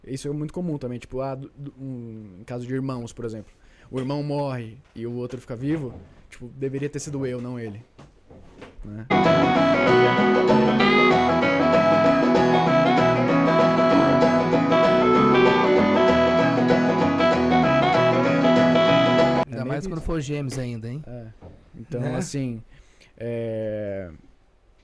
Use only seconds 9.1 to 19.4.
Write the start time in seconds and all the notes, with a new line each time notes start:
Already playing: G1
9.11 E2 B2 E3 G#3 B3 E4 F#4 B4 E5 F#5
9.23 F#1 E2 B2 D3 E3 G#3 B3 E4 B4 E5 B5
9.41 E2 D3 E3 G#3 B3 E4 F#4 B4 E5 G#5
9.54 G#1 E2 C#3 E3 G#3 B3 E4 B4 E5 G#5
9.72 E2 B2 E3 G#3 B3 C#4 E4 B4 E5 G#5
9.86 B1 B2 D#3 F#3 A3 B3 F#4 B4 D#5 F#5
10.04 B2 F#3 B3 F#4 B4 D#5 F#5
10.08 A3
10.16 A1 B2 D#3 G#3 A3 B3 F#4 B4 D#5 G#5
10.34 B2 F#3 A3 B3 F#4 B4 D#5 F#5
10.47 C#2 B2 D#3 A3 B3 F#4 B4 D#5 A5
10.66 B2 A3 B3 F#4 B4 D#5 F#5
10.79 D#2 B2 D#3 G#3 A3 B3 G#4 B4 D#5 F#5
10.83 F#4
10.97 B2 F#3 A3 B3 F#4 B4 D#5 F#5
11.10 E2 B2 E3 G#3 B3 E4 F#4 B4 E5 G#5
11.28 E2 B2 E3 G#3 B3 E4 B4 E5 G#5
11.41 E2 F#2 C#3 E3 G#3 B3 C#4 E4 B4 E5 G#5
11.59 E2 B2 E3 G#3 B3 E4 B4 E5 F#5
11.72 E2 G#2 B2 D3 E3 G#3 B3 E4 B4 E5 G#5
11.91 E2 D3 E3 G#3 B3 E4 B4 E5 G#5
12.04 D#2 E2 C#3 E3 G#3 B3 E4 B4 E5 G#5
12.22 E2 B2 E3 G#3 B3 E4 B4 E5 G#5
12.34 E2 B2 E3 G#3 B3 E4 B4 E5 G#5
12.52 E2 B2 E3 G#3 B3 E4 F#4 B4 E5 G#5
12.66 C#2 E2 C#3 E3 G#3 B3 E4 B4 E5 G#5
12.84 E2 B2 E3 G#3 B3 E4 F#4 B4 E5 G#5
12.96 B1 E2 B2 E3 G#3 B3 E4 B4 E5 F#5
13.14 E2 B2 E3 G#3 B3 C#4 E4 B4 E5 G#5
13.28 A1 E2 C#3 E3 G#3 B3 E4 B4 E5 B5
13.45 E2 B2 E3 G#3 B3 E4 B4 E5 G#5
13.59 G#1 E2 B2 E3 G#3 B3 E4 B4 E5 G#5
13.77 E2 B2 E3 G#3 B3 E4 B4 E5 G#5
13.90 F#1 E2 C#3 E3 G#3 B3 E4 B4 E5 G#5
14.08 E2 B2 E3 G#3 B3 E4 B4 E5 F#5
14.21 G#1 E2 B2 E3 G#3 B3 E4 B4 E5 G#5
14.38 E2 B2 E3 G#3 B3 E4 B4 E5 F#5
14.51 A#1 E2 C#3 E3 G#3 B3 E4 B4 E5 G#5
14.69 E2 B2 E3 G#3 B3 E4 B4 E5 F#5
14.83 B1 B2 D#3 F#3 A3 B3 F#4 B4 D#5 F#5
15.01 B2 F#3 A3 B3 F#4 A4 B4 D#5 A5
15.13 C#2 B2 D#3 G#3 A3 B3 F#4 B4 D#5 F#5
15.32 B2 F#3 A3 B3 F#4 G4 B4 D#5 G#5
15.45 D#2 B2 D#3 F#3 A3 B3 F#4 B4 D#5 A5
15.63 B2 F#3 A3 B3 D4 F#4 B4 D#5 F#5, muted upright bass stroke
15.76 F#2 B2 D#3 G#3 A3 B3 F#4 B4 D#5 F#5
15.94 B2 F#3 A3 B3 E4 F#4 B4 D#5 A5
16.06 E2 B2 E3 G#3 B3 E4 B4 E5 G#5
16.25 E2 B2 E3 G#3 B3 E4 B4 E5 G#5
16.37 E2 B2 C#3 E3 G#3 B3 E4 B4 E5 G#5
16.56 E2 B2 E3 G#3 B3 E4 B4 E5 F#5
16.68 E2 G#2 B2 E3 G#3 B3 E4 B4 E5 F#5
16.86 E2 B2 E3 G#3 B3 E4 B4 E5 G#5
16.98 E2 F#2 C#3 E3 G#3 B3 E4 B4 E5 G#5
17.18 E2 B2 E3 G#3 B3 E4 B4 E5 G#5
17.31 E2 B2 E3 G#3 B3 E4 B4 E5 F#5
17.50 E2 B2 E3 G#3 B3 E4 F#4 B4 E5 F#5
17.62 C#2 E2 C#3 E3 G#3 B3 E4 B4 E5 G#5
17.81 E2 B2 E3 G#3 B3 E4 F#4 B4 E5 B5
17.93 B1 E2 B2 E3 G#3 B3 E4 B4 E5 G#5
18.11 E2 B2 E3 G#3 B3 C#4 E4 B4 E5 G#5
18.23 A1 E2 C#3 E3 G#3 B3 E4 B4 E5 G#5
18.41 E2 B2 E3 G#3 B3 E4 B4 E5 G#5
18.55 G#1 E2 B2 E3 G#3 B3 E4 B4 E5 G#5
18.72 E2 B2 E3 G#3 B3 E4 B4 E5 G#5
18.85 B1 E2 C#3 E3 G#3 B3 E4 B4 E5 G#5
19.04 E2 B2 E3 G#3 B3 E4 B4 E5 G#5
19.18 C#2 E2 B2 E3 G#3 B3 E4 B4 E5 G#5
19.35 E2 B2 E3 G#3 B3 E4 B4 E5 G#5